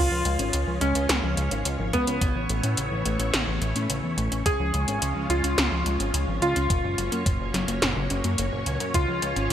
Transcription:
Already playing: G#3 C#4 F4 C#5
0.11 C#2 F3
0.25 C#2 G#3, closed hi-hat
0.39 G#1 C#4, closed hi-hat
0.53 C#2 C#3, closed hi-hat
0.67 C#2 F3
0.81 C#2 G#3 C#4, closed hi-hat
0.95 C#2 C#4, closed hi-hat
1.09 C#2 C#3, snare, closed hi-hat
1.23 C#2 F3
1.37 C#2 G#3, closed hi-hat
1.51 G#1 C#4, closed hi-hat
1.65 C#2 C#3, closed hi-hat
1.79 G#1 F3
1.93 C#2 G#3 B3, kick, closed hi-hat
2.07 C#2 C#4, closed hi-hat
2.21 A1 C#3 A3 C#4 E4, kick, closed hi-hat
2.35 A1 E3
2.49 A1 A3, closed hi-hat
2.63 A2 C#4, closed hi-hat
2.77 A1 C#3, closed hi-hat
2.92 A1 E3
3.05 A1 A3, closed hi-hat
3.20 A1 C#4, closed hi-hat
3.33 A1 C#3, snare, closed hi-hat
3.47 A1 E3
3.62 A1 A3, closed hi-hat
3.76 A2 C#4, closed hi-hat
3.90 A1 C#3, closed hi-hat
4.03 E2 E3
4.17 A1 A3, closed hi-hat
4.32 A1 C#4, closed hi-hat
4.46 C#2 C#3 G#3 F4 G#4 C#5, kick, closed hi-hat
4.60 C#2 F3
4.74 C#2 G#3, closed hi-hat
4.88 G#1 C#4, closed hi-hat
5.02 C#2 C#3, closed hi-hat
5.16 C#2 F3
5.30 C#2 G#3 F4, closed hi-hat
5.44 C#2 C#4, closed hi-hat
5.58 C#2 C#3, snare, closed hi-hat
5.72 C#2 F3
5.86 C#2 G#3, closed hi-hat
6.00 G#1 C#4, closed hi-hat
6.14 C#2 C#3, closed hi-hat
6.28 G#1 F3
6.42 C#2 G#3 F4, closed hi-hat
6.56 C#2 C#4, closed hi-hat
6.70 F#1 A#2 F#3 A#3, kick, closed hi-hat
6.84 F#1 C#3
6.98 F#1 F#3, closed hi-hat
7.12 F#2 A#3, closed hi-hat
7.26 F#1 A#2, kick, closed hi-hat
7.40 F#1 C#3
7.54 F#1 F#3, snare, closed hi-hat
7.68 F#1 A#3, closed hi-hat
7.82 F#1 A#2, snare, closed hi-hat
7.96 F#1 C#3
8.10 F#1 C#4, closed hi-hat
8.24 F#2 A#3, closed hi-hat
8.38 F#1 A#3, closed hi-hat
8.52 F#1 A#2
8.66 C#2 A#2, closed hi-hat
8.80 F#2 A#4, closed hi-hat
8.94 C#2 C#3 G#3 F4, kick, closed hi-hat
9.08 C#2 F3
9.22 C#2 G#3, closed hi-hat
9.36 G#1 C#4, closed hi-hat

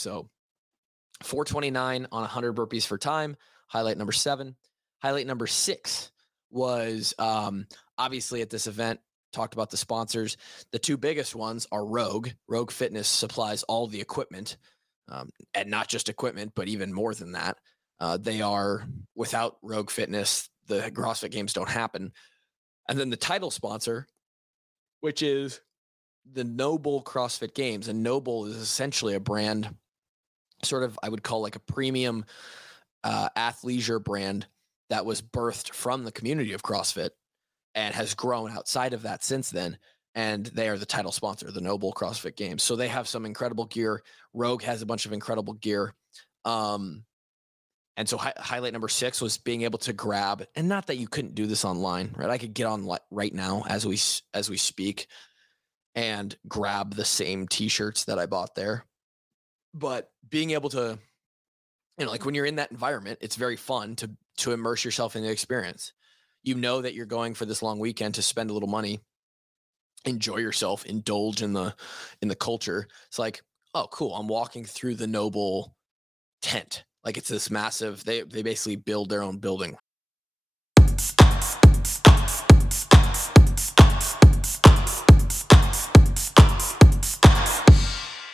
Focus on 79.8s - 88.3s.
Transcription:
80.77 kick, closed hi-hat
80.88 closed hi-hat
80.98 open hi-hat
81.09 closed hi-hat
81.20 kick, clap, closed hi-hat
81.31 closed hi-hat
81.42 open hi-hat
81.52 closed hi-hat
81.63 kick, closed hi-hat
81.74 closed hi-hat
81.85 open hi-hat
81.96 closed hi-hat
82.06 kick, clap, closed hi-hat
82.17 closed hi-hat
82.28 open hi-hat
82.39 closed hi-hat
82.50 kick, closed hi-hat
82.60 closed hi-hat
82.71 open hi-hat
82.82 closed hi-hat
82.93 kick, clap, closed hi-hat
83.04 closed hi-hat
83.14 open hi-hat
83.25 closed hi-hat
83.36 kick, closed hi-hat
83.47 closed hi-hat
83.57 open hi-hat
83.68 closed hi-hat
83.79 kick, clap, closed hi-hat
83.90 closed hi-hat
84.01 open hi-hat
84.11 closed hi-hat
84.22 kick, closed hi-hat
84.33 closed hi-hat
84.44 open hi-hat
84.55 closed hi-hat
84.65 kick, clap, closed hi-hat
84.76 closed hi-hat
84.87 open hi-hat
84.98 closed hi-hat
85.09 kick, closed hi-hat
85.19 closed hi-hat
85.30 open hi-hat
85.41 closed hi-hat
85.52 kick, clap, closed hi-hat
85.63 closed hi-hat
85.73 open hi-hat
85.84 closed hi-hat
85.95 kick, closed hi-hat
86.06 closed hi-hat
86.16 open hi-hat
86.27 closed hi-hat
86.38 kick, clap, closed hi-hat
86.49 closed hi-hat
86.60 open hi-hat
86.70 closed hi-hat
86.81 kick, closed hi-hat
86.92 closed hi-hat
87.03 open hi-hat
87.14 closed hi-hat
87.24 kick, clap, closed hi-hat
87.35 closed hi-hat
87.46 open hi-hat
87.57 closed hi-hat
87.68 kick, crash

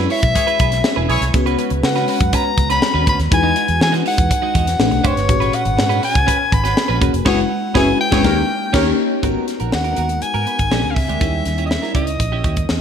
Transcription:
Already playing: G#3 C#4 E4 F#4 B4
0.10 E4 G#4 C#5 E5, open hi-hat
0.22 B1, muted clean electric guitar stroke, kick, closed hi-hat
0.35 E4 G#4 C#5, muted clean electric guitar stroke, kick, closed hi-hat
0.47 E4 G#4 B4, closed hi-hat
0.59 B1 E4 G#4 B4, kick, closed hi-hat
0.72 muted clean electric guitar stroke, snare, closed hi-hat
0.84 muted clean electric guitar stroke, snare
0.96 E1 E4 G#4 B4
1.09 B1 E4 G#4 B4 C#5, open hi-hat
1.21 C2, muted clean electric guitar stroke, snare, closed hi-hat
1.34 C#2 G#3 B3 C#4 F#4 B4, muted clean electric guitar stroke, kick, closed hi-hat
1.46 C#4 F#4 B4, closed hi-hat
1.58 C#4 F#4 B4, closed hi-hat
1.70 C#2, muted clean electric guitar stroke, closed hi-hat
1.83 C#3 F#5, muted clean electric guitar stroke, snare
1.96 C#4 F#4 B4, snare, closed hi-hat
2.08 C#4 F#4 B4, open hi-hat
2.20 F#2, muted clean electric guitar stroke, kick, closed hi-hat
2.33 C#4 F#4 B4 A#5, kick, closed hi-hat
2.45 muted clean electric guitar stroke
2.57 C#2, muted clean electric guitar stroke, kick, closed hi-hat
2.70 C#4 F#4 B4 B5, snare, closed hi-hat
2.82 muted clean electric guitar stroke, snare
2.94 D#2 C#4 F#4 B4
3.06 D2 C#4 F#4 B4 B5, kick, closed hi-hat
3.19 D#2, muted clean electric guitar stroke, snare, closed hi-hat
3.31 E2 G#3 D#4 E4 F#4 B4 G#5, muted clean electric guitar stroke, kick, closed hi-hat
3.43 G#3 D#4 F#4
3.55 G#3 D#4 F#4, closed hi-hat
3.68 E2, muted clean electric guitar stroke, closed hi-hat
3.81 E3 G#5, muted clean electric guitar stroke, snare
3.92 G#3 D#4 F#4, snare, closed hi-hat
4.05 G#3 D#4 G#4 F#5, open hi-hat
4.18 E2, muted clean electric guitar stroke, kick, closed hi-hat
4.29 muted clean electric guitar stroke, kick, closed hi-hat
4.42 G#3 D#4 F#4
4.54 E2 G#3 D#4 F#4, kick, closed hi-hat
4.66 muted clean electric guitar stroke, snare, closed hi-hat
4.79 A1 A3 C4 D4 G4 B4, snare
4.91 B1, muted clean electric guitar stroke, closed hi-hat
5.04 F#1 D4 G4 C5 C#5, kick, closed hi-hat
5.16 G1, muted clean electric guitar stroke, snare, closed hi-hat
5.28 G#1 A#2 C#4 F#4 G#4 B4, muted clean electric guitar stroke, kick, closed hi-hat
5.40 C#4 F#4 B4, closed hi-hat
5.52 C#4 F#4 B4 F#5, closed hi-hat
5.65 G#1, muted clean electric guitar stroke, closed hi-hat
5.77 G#2, muted clean electric guitar stroke, snare
5.89 C#4 F#4 B4, closed hi-hat
6.02 C#4 F#4 B4 G#5, open hi-hat
6.14 C#2, muted clean electric guitar stroke, kick, closed hi-hat
6.26 C#4 F#4 B4, kick, closed hi-hat
6.39 muted clean electric guitar stroke
6.52 G#1 B5, muted clean electric guitar stroke, kick, closed hi-hat
6.64 C#4 F#4 B4, snare, closed hi-hat
6.76 muted clean electric guitar stroke, snare
6.88 A#1 C#4 F#4 B4
7.01 E1 A#3 C#4 F#4 G#4 A#4 B4, kick, closed hi-hat
7.14 F1, muted clean electric guitar stroke, closed hi-hat
7.25 F#1 G#3 C#4 E4 F#4 G#4 B4 C#5 F#5, kick, snare, crash
7.74 F#1 G#3 C#4 E4 F#4 G#4 B4 C#5 G#5, kick, snare
8.01 G5
8.11 F#1 G#3 C#4 E4 F#4 G#4 B4 C#5, kick, snare
8.23 D#2 A#3 C#4 D#4 G4 A#4 C#5, kick, snare
8.73 D#2 A#3 C#4 D#4 G4 A#4 C#5, kick, snare, crash
9.22 G#1 G#3 B3 D#4 F#4 A#4, kick, closed hi-hat
9.47 muted clean electric guitar stroke, snare, closed hi-hat
9.60 A#1 B3 F#4 A#4, closed hi-hat
9.72 D#2 F#5, muted clean electric guitar stroke, snare
9.84 B3 F#4 A#4, closed hi-hat
9.97 D#2 B3 F#4 A#4, closed hi-hat
10.09 muted clean electric guitar stroke, closed hi-hat
10.22 G#5, muted clean electric guitar stroke, closed hi-hat
10.34 G#2 B3 F#4 A#4, closed hi-hat
10.46 B3 F#4 B4, closed hi-hat
10.58 G#1, muted clean electric guitar stroke, kick, closed hi-hat
10.71 A#1 G#3 C4 D4 G4 A#4, snare
10.83 D2, muted clean electric guitar stroke
10.90 F5
10.95 C#2 E5, muted clean electric guitar stroke, kick, open hi-hat
11.08 D2 G#3 D4 G4, closed hi-hat
11.20 D#2 G3 C#4 D#4 E4 G4 A#4, kick, closed hi-hat
11.45 D#2, muted clean electric guitar stroke, snare, closed hi-hat
11.58 C#4 E4 G4, closed hi-hat
11.66 D#5
11.70 E5, muted clean electric guitar stroke, snare
11.82 C#4 E4 A#4, snare
11.95 C#2 C#4 E4 G4 D#5, kick, closed hi-hat
12.07 muted clean electric guitar stroke, closed hi-hat
12.20 A#1, muted clean electric guitar stroke, kick, closed hi-hat
12.32 C#4 E4 G4
12.44 D#2 C#4 E4 G4, kick, closed hi-hat
12.57 muted clean electric guitar stroke, kick, closed hi-hat
12.69 E2, muted clean electric guitar stroke, snare

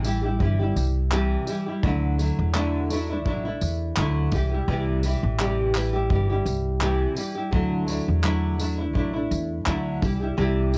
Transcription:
Already playing: A1
0.03 E3 G3 E4 G4, tambourine
0.23 G3 E4 G4
0.39 G1 E3 G3 E4 G4, kick
0.59 G3 E4 G4
0.76 C2, tambourine
1.11 C3 E3 G3 E4 G4, clap
1.47 E3 G3 E4 G4, tambourine
1.66 G3 E4 G4
1.83 D2 D3 F#3 A3 D4 E4, kick
2.18 F#3 A3 D4 E4, tambourine
2.39 E2
2.54 D3 F#3 A3 D4 E4, clap
2.90 F#3 A3 D4 E4, tambourine
3.09 A3 D4 E4
3.25 A1 F#3 A3 D4 E4, kick
3.45 A3 D4 E4
3.61 E2, tambourine
3.97 D2 D3 F#3 A3 D4 E4, clap
4.32 C2 E3 G3 E4 G4, kick, tambourine
4.52 G3 E4 G4
4.68 C2 C3 E3 G3 E4 G4
5.03 E3 G3 E4 G4, tambourine
5.23 A1
5.39 C3 E3 G3 E4 G4, clap
5.74 E3 G3 E4 G4, clap, tambourine
5.93 G3 E4 G4
6.10 G1 E3 G3 E4 G4, kick
6.30 G3 E4 G4
6.46 C2, tambourine
6.80 C3 E3 G3 E4 G4, clap
7.15 E3 G3 E4 G4, tambourine
7.35 G3 E4 G4
7.51 D2 D3 F#3 A3 D4 E4, kick
7.87 F#3 A3 D4 E4, tambourine
8.08 E2
8.22 D3 F#3 A3 D4 E4, clap
8.58 F#3 A3 D4 E4, tambourine
8.78 A3 D4 E4
8.93 A1 F#3 A3 D4 E4, kick
9.13 A3 D4 E4
9.31 E2, tambourine
9.66 D2 D3 F#3 A3 D4 E4, clap
10.01 C2 E3 G3 E4 G4, kick, tambourine
10.21 G3 E4 G4
10.37 C2 C3 E3 G3 E4 G4
10.72 E3 G3, tambourine

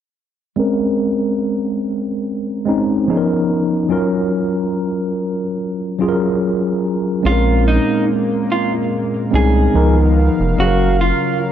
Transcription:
0.56 G#3 C4 C#4 A#4
2.65 G#3 C4 C#4 D#4
3.08 F3 B3 C#4 D#4 G#4
3.17 A#4
3.89 F#3 C#4 F4 A#4
5.99 F#3 C#4 F4 G#4
6.09 A#4
7.23 A#1 A#2 G#3 A#3 C4 C#4 F4 G#4 A#4
7.32 A#4
7.68 D#4
8.52 F4
9.31 C2 G#3 C4 C#4 D#4
9.35 G#4
9.73 C#2 D#3 F3 B3 D#4 F5
9.77 A#4
10.40 F1
10.56 F#1 C#3 F#3 C#4 F#4 F5
10.61 G#4
10.67 A#4
11.01 F4

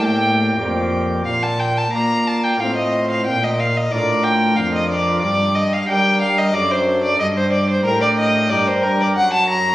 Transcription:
Already playing: A2 A#3 G4 D5
0.04 G5
0.57 F2 A#3 G4 D5
1.25 A#2 F5
1.43 A5
1.60 G5
1.78 A5
1.92 A#3 F4 D5 A#5
2.27 A5
2.44 G5
2.60 A2 C4 F4 C5 F5
2.76 D#5
3.11 F5
3.26 A#2 G5
3.44 D#5
3.60 F5
3.77 D#5
3.92 A2 D4 F4 A#4 D5
4.24 G5
4.57 F2 D4 F4 A#4 F5
4.75 D#5
4.90 D5
5.22 G2 D5
5.56 D#5
5.73 F5
5.89 G3 D4 G4 A#4 G5
6.22 F5
6.39 D#5
6.54 F#2 D4 A4 D5
6.71 C5
7.04 D5
7.19 G2 D#5
7.38 C5
7.53 D5
7.70 C5
7.84 A2 D4 G4 A#4
8.02 D5
8.18 D#5
8.50 G2 D4 G4 A#4 D5
8.68 C5
8.83 A#4
9.01 D5
9.16 F#2 F#5
9.34 A5
9.50 A#5

